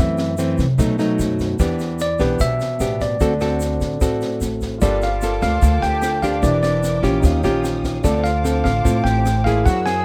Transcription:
Already playing: upright bass F#2, nylon-string guitar F#2 E3 A3 C4
0.00 tine electric piano E5
0.18 cross-stick, snare, shaker
0.38 nylon-string guitar E3 A3 C4, snare, shaker
0.58 upright bass C3, kick, snare, shaker
0.78 upright bass B1, nylon-string guitar B2 F#3 A3 D#4, kick, cross-stick, snare, shaker
0.99 nylon-string guitar F#3 A3 D#4, snare, shaker
1.19 upright bass F#2, snare, shaker
1.39 kick, snare, shaker
1.59 upright bass E2, nylon-string guitar E3 B3 D4 G4, kick, cross-stick, snare, shaker
1.79 snare, shaker
1.99 tine electric piano D5, snare, shaker
2.19 upright bass B1, nylon-string guitar B3 D4 G4, tine electric piano B4, kick, cross-stick, snare, shaker
2.39 upright bass B1, nylon-string guitar B2, tine electric piano E5, kick, snare, shaker
2.60 snare, shaker
2.80 upright bass A1, nylon-string guitar B3 D4 G4, cross-stick, snare, shaker
3.00 tine electric piano D5, kick, snare, shaker
3.20 upright bass D2, nylon-string guitar D3 C4 F#4 A4, kick, snare, shaker
3.40 nylon-string guitar C4 F#4 A4, cross-stick, snare, shaker
3.60 snare, shaker
3.81 upright bass A1, kick, snare, shaker
4.01 upright bass A1, nylon-string guitar A2 C4 F#4 A4, kick, cross-stick, snare, shaker
4.21 snare, shaker
4.41 upright bass A1, snare, shaker
4.61 kick, snare, shaker
4.78 upright bass G1, nylon-string guitar G3 A#3 F4, flute section D4, grand piano F4 A4, tine electric piano D5, violin section F5 A5, kick, cross-stick, snare, shaker
4.83 nylon-string guitar A4, violin section G5 D6, grand piano G5
5.01 flute section F4, tine electric piano F5, snare, shaker
5.22 nylon-string guitar A#3 F4 A4, snare, shaker
5.41 upright bass D2, flute section F4, tine electric piano F5, kick, cross-stick, snare, shaker
5.62 upright bass D2, nylon-string guitar D3 A#3 F4 A4, kick, snare, shaker
5.81 upright bass D2, flute section G4, tine electric piano G5, snare, shaker
6.01 grand piano F4 A4 G5, cross-stick, snare, shaker
6.22 nylon-string guitar A#3 D4 G4, flute section F4, tine electric piano F5, kick, snare, shaker
6.40 upright bass E1, nylon-string guitar E3, grand piano D4 G4 A#4, flute section D4, violin section A#4 E5 G5 D6, tine electric piano D5, kick, snare, shaker
6.46 grand piano E5
6.63 flute section D4, tine electric piano D5, cross-stick, snare, shaker
6.83 snare, shaker
7.03 upright bass A#1, nylon-string guitar C#4 F4 G4, kick, snare, shaker
7.20 upright bass D#2, nylon-string guitar D#3, grand piano D#4 G4, violin section C#5 F5 D#6, kick, cross-stick, snare, shaker
7.24 grand piano C#5 F5
7.43 upright bass A#1, nylon-string guitar C#4 F4 G4, grand piano A#5, snare, shaker
7.64 grand piano G5, snare, shaker
7.84 grand piano F5, kick, snare, shaker
8.01 upright bass D2, nylon-string guitar D3 C4 F4 A4, grand piano D4 A4 C5, flute section D4, violin section C5 A5 D6, tine electric piano D5, kick, cross-stick, snare, shaker
8.07 grand piano F5
8.23 flute section F4, tine electric piano F5, snare, shaker
8.44 nylon-string guitar C4 F4 A4, snare, shaker
8.62 upright bass A1, flute section F4, tine electric piano F5, kick, cross-stick, snare, shaker
8.84 upright bass A1, nylon-string guitar A2 C4 F4 A4, kick, snare, shaker
9.02 upright bass A1, flute section G4, tine electric piano G5, snare
9.06 shaker
9.26 cross-stick, snare, shaker
9.43 nylon-string guitar A#3 E4, flute section F4, tine electric piano F5, kick, snare, shaker
9.47 nylon-string guitar G#4
9.62 upright bass F#2, nylon-string guitar F#3, grand piano E4 G#4, flute section F#4, tine electric piano F#5
9.66 grand piano A#4 F#5, violin section A#4 F#5 G#5 E6, kick, snare, shaker
9.84 flute section G#4, tine electric piano G#5, cross-stick, snare, shaker

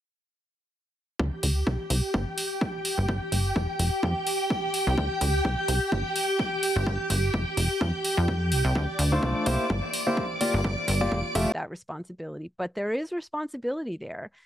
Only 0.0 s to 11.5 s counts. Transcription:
1.19 analog synth bass D2, string machine G4 G5, kick
1.43 analog synth bass D2, open hi-hat
1.67 analog synth bass C2, kick
1.90 analog synth bass C2, open hi-hat
2.14 analog synth bass G1, kick
2.38 open hi-hat
2.61 kick
2.85 open hi-hat
2.98 analog synth bass G1
3.09 kick
3.32 analog synth bass G1, open hi-hat
3.56 analog synth bass F1, kick
3.79 analog synth bass F1, open hi-hat
4.03 analog synth bass F2, kick
4.27 open hi-hat
4.50 kick
4.74 open hi-hat
4.87 analog synth bass C2
4.98 analog synth bass D2, kick
5.21 analog synth bass D2, open hi-hat
5.45 analog synth bass C2, kick
5.68 analog synth bass C2, open hi-hat
5.92 analog synth bass G1, kick
6.16 open hi-hat
6.39 kick
6.63 open hi-hat
6.76 analog synth bass G1
6.86 analog synth bass G1, kick
7.10 analog synth bass G1, open hi-hat
7.34 analog synth bass F1, kick
7.57 analog synth bass F1, open hi-hat
7.81 analog synth bass F2, kick
8.05 open hi-hat
8.17 analog synth bass F2
8.28 kick
8.52 analog synth bass C2, open hi-hat
8.65 analog synth bass C2
8.75 analog synth bass D2, string machine D5 D6, kick
8.99 analog synth bass D2, open hi-hat
9.12 grand piano A3 D4 F4 C5
9.23 analog synth bass C2, kick
9.46 analog synth bass C2, grand piano A#3 E4 G4 C5, open hi-hat
9.70 analog synth bass G1, kick
9.93 open hi-hat
10.07 grand piano A#3 E4 G4 C5
10.17 kick
10.41 grand piano A#3 F4 G4 D5, open hi-hat
10.54 analog synth bass G1
10.64 analog synth bass G1, kick
10.88 analog synth bass G1, open hi-hat
11.01 grand piano A#3 F4 G4 D5
11.12 analog synth bass F1, kick
11.35 analog synth bass F1, grand piano A3 F4 G4 E5, open hi-hat

